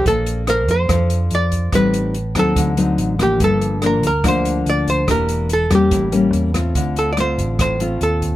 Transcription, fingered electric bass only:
X:1
M:4/4
L:1/8
Q:1/4=143
K:Bb
V:1 name="Fingered electric bass" clef=bass
B,,,3 F,, F,,2 F,,2 | A,,,3 E,, D,,2 A,,,2 | G,,,3 D,, D,,2 D,,2 | =E,,,3 =E,, A,,,2 E,,2 |
D,,3 A,,, A,,,2 E,,2 |]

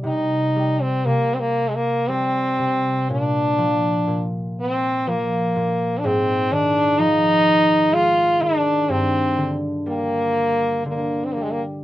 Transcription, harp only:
X:1
M:3/4
L:1/8
Q:1/4=61
K:Cm
V:1 name="Harp" clef=bass
C, G, C,2 G, C, | B,, F, B,,2 F, B,, | A,, E, F,2 A, E, | G,, D, G,2 D, G, |]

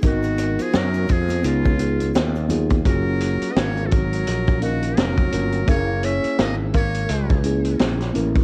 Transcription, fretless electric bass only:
X:1
M:4/4
L:1/16
Q:"Swing 16ths" 1/4=85
K:F#
V:1 name="Fretless electric bass" clef=bass
G,,,3 z F,,2 E,,2 C,,4 D,,4 | F,,,3 z G,,,4 A,,,4 E,,,2 =G,,,2 | F,,,3 z G,,,4 C,,4 A,,,2 =A,,,2 |]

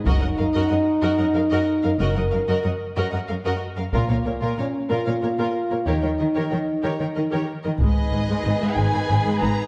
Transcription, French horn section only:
X:1
M:6/8
L:1/8
Q:3/8=62
K:Ebm
V:1 name="French horn section"
E6 | B3 z3 | B,2 D F3 | E4- E z |
[K:G#m] [G,B,]6 |]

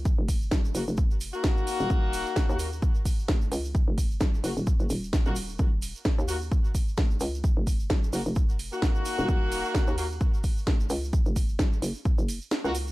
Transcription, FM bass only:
X:1
M:4/4
L:1/16
Q:"Swing 16ths" 1/4=130
K:Ebm
V:1 name="FM bass" clef=bass
D,, F,,,3 E,,,2 G,,, F,,,4 z4 E,,, | E,,,3 z2 E,,3 z4 F,,,2 D,,2- | D,, F,,,3 E,,,2 G,,, E,,,2 G,,, E,,,3 E,,,3 | E,,,3 z2 E,,3 z4 F,,,2 D,,2- |
D,, F,,,3 E,,,2 G,,, F,,,4 z4 E,,, | E,,,3 z2 E,,3 z4 F,,,2 D,,2- | D,, F,,,3 E,,,2 G,,, z2 G,,,2 z2 D,,3 |]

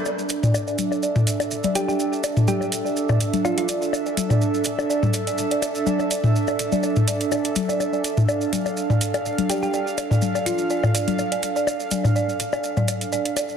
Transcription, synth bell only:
X:1
M:4/4
L:1/16
Q:"Swing 16ths" 1/4=124
K:Dm
V:1 name="Synth bell"
d z2 d z d z2 d z d z2 d z d | z2 d z d z2 d z d z2 d z d z | z d z d z2 d z d z2 d z d z2 | d z d z2 d z d z2 d z d z2 d |
z d z2 d z d z2 d z d z2 d z | d z2 d z d z2 d z d z2 d z d | z2 d z d z2 d z d z2 d z d z |]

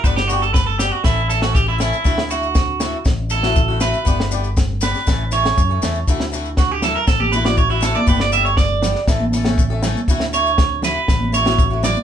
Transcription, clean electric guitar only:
X:1
M:4/4
L:1/16
Q:1/4=120
K:D
V:1 name="Clean electric guitar"
B G F A B A G F E2 A F G E E2- | E2 F6 z2 A4 B2- | B4 z2 B4 c6 | z4 F G A _B A G =B d c E A d |
B d e c d4 z8 | z2 c4 B4 c4 d2 |]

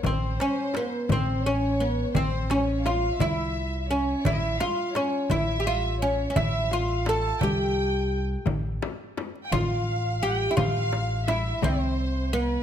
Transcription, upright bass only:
X:1
M:6/8
L:1/8
Q:3/8=57
K:none
V:1 name="Upright bass" clef=bass
A,,, z2 A,,,3 | A,,,3 C,,3 | A,,, z2 A,,,3 | A,,,3 C,,3 |
A,,, z2 A,,,3 | A,,,3 C,,3 |]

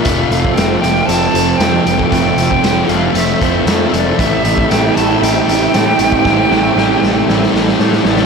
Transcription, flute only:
X:1
M:4/4
L:1/8
Q:1/4=116
K:Flyd
V:1 name="Flute"
e f g g a2 g2 | g3 f e2 z d | e2 g a g4- | g6 z d |]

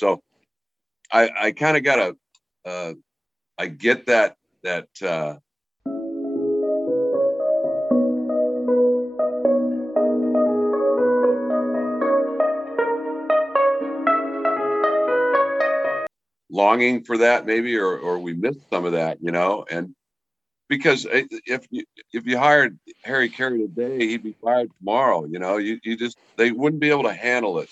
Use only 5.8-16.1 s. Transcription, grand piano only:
X:1
M:4/4
L:1/8
Q:1/4=117
K:C#dor
V:1 name="Grand piano"
z2 G2 B c2 d- | d z6 z | z2 G2 B c2 d- | d z6 z |
z2 G2 B c2 d |]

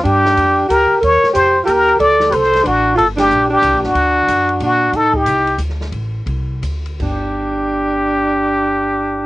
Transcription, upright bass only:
X:1
M:3/4
L:1/8
Q:"Swing" 1/4=184
K:Gm
V:1 name="Upright bass" clef=bass
G,,2 F,,2 D,, z | E,, z F,,2 E,,2 | D,,2 C,,2 A,,,2 | G,,,2 B,,,2 (3C,, B,,, G,,, |
D,,2 ^F,,2 B,,2 | A,,2 C,,2 D,,2 | A,,,2 C,,2 D,,2 | G,,,6- |
G,,,6 |]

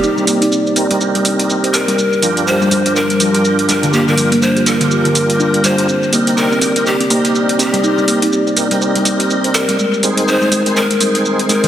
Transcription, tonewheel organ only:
X:1
M:4/4
L:1/16
Q:"Swing 16ths" 1/4=123
K:Cm
V:1 name="Tonewheel organ"
[CEGB]2 [CEGB] z3 [CEGB] [CEGB]8- [CEGB] | z2 [DFGB]4 [DFGB] [DFGB]2 z [DFGB]6- | [DFGB]2 [DFGB] z3 [DFGB] [DFGB]8- [DFGB] | z2 [CEGB]4 [CEGB] [CEGB]2 z [CEGB]6- |
[CEGB]2 [CEGB] z3 [CEGB] [CEGB]8- [CEGB] | z2 [CEAc]4 [CEAc] [CEAc]2 z [CEAc]6 |]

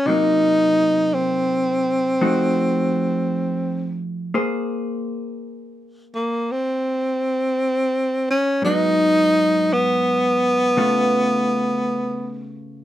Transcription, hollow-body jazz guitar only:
X:1
M:4/4
L:1/8
Q:"Swing" 1/4=56
K:Bbm
V:1 name="Hollow-body jazz guitar"
[C,G,B,E]4 [F,=A,EG]4 | [B,Ac]8 | [A,,G,_CE]4 [D,=A,CF]4 |]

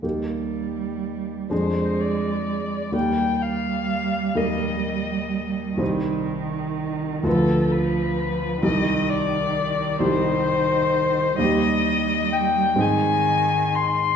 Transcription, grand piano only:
X:1
M:6/8
L:1/8
Q:3/8=42
K:Cm
V:1 name="Grand piano"
[E,,B,EG]3 [F,,A,DA]3 | [E,,G,B,B]3 [E,,G,B,B]3 | [C,,G,Ec]3 [D,,F,F=B]3 | [C,,G,EG]3 [C,,G,EG]3 |
[K:Eb] [E,,G,EG]3 [A,,CEA]3 |]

